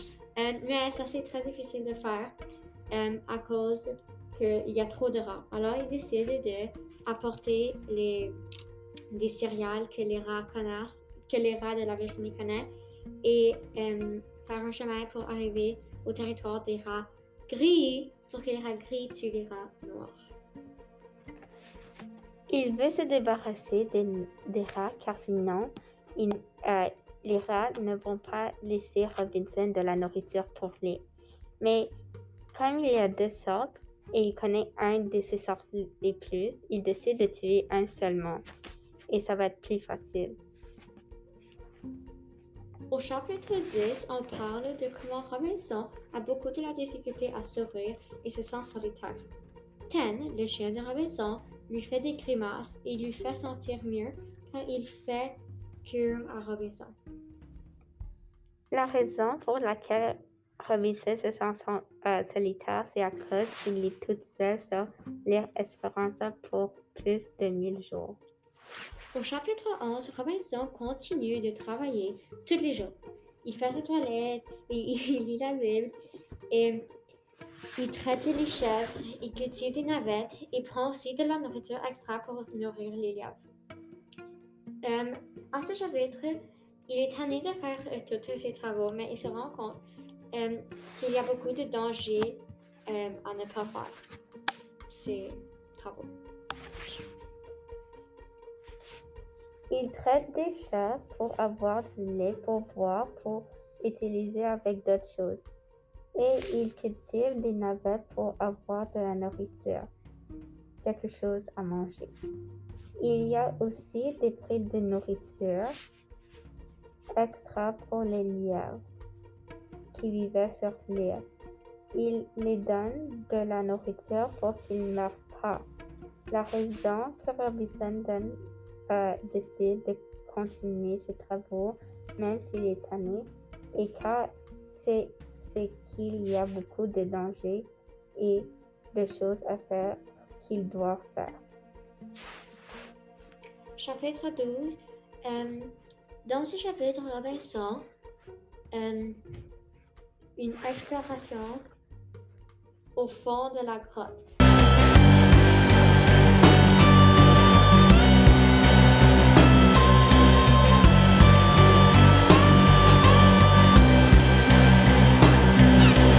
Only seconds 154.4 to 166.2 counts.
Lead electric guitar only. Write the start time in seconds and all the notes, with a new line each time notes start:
Already playing: E5
154.95 G5
156.44 F#5
156.79 D5
157.91 F#5
159.38 E5
159.76 C5
160.85 E5
161.23 D5
161.58 D5
161.95 E5
162.31 D5
163.04 D5
163.77 G5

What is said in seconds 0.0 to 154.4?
Euh, mais ça, c'est très difficile de faire euh, à cause qu'il y a trop de rats. Alors, il décide de apporter les, des céréales que les rats connaissent, que les rats de la Virginie connaissent, et euh, faire un chemin pour arriver au territoire des rats gris pour que les rats gris tuent les rats noirs. Il veut se débarrasser des, des rats car sinon, euh, les rats ne vont pas laisser Robinson de la nourriture pour lui. Mais comme il y a deux sortes et il connaît un de ces sortes les plus, il décide de tuer un seulement. Et ça va être plus facile. Au chapitre 10, on parle de comment Robinson a beaucoup de la difficulté à sourire et se sent solitaire. Ten, le chien de Robinson, lui fait des grimaces et lui fait sentir mieux quand il fait cure à Robinson. La raison pour laquelle Robinson se sent son- euh, solitaire, c'est à cause qu'il est tout seul sur l'île Esperanza pour plus de 1000 jours. Au chapitre 11, Robinson continue de travailler tous les jours. Il fait sa toilette, et il lit la Bible, et il traite les chèvres, il cultive des navettes et prend aussi de la nourriture extra pour nourrir les lièvres. Euh, à ce chapitre, il est tanné de faire euh, tous ses travaux, mais il se rend compte euh, qu'il y a beaucoup de dangers euh, à ne pas faire ces travaux. Il traite des chats pour avoir du lait pour boire, pour utiliser avec d'autres choses. Et il cultive des navettes pour avoir de la nourriture, quelque chose à manger. Il y a aussi des prix de nourriture extra pour les lièvres qui vivaient sur l'île. Il les donne de la nourriture pour qu'ils ne meurent pas. La Robinson donne euh, décide de continuer ses travaux, même s'il est tanné, et car c'est qu'il y a beaucoup de dangers et de choses à faire qu'il doit faire. Chapitre 12. Euh, dans ce chapitre, Robinson, euh, une exploration au fond de la grotte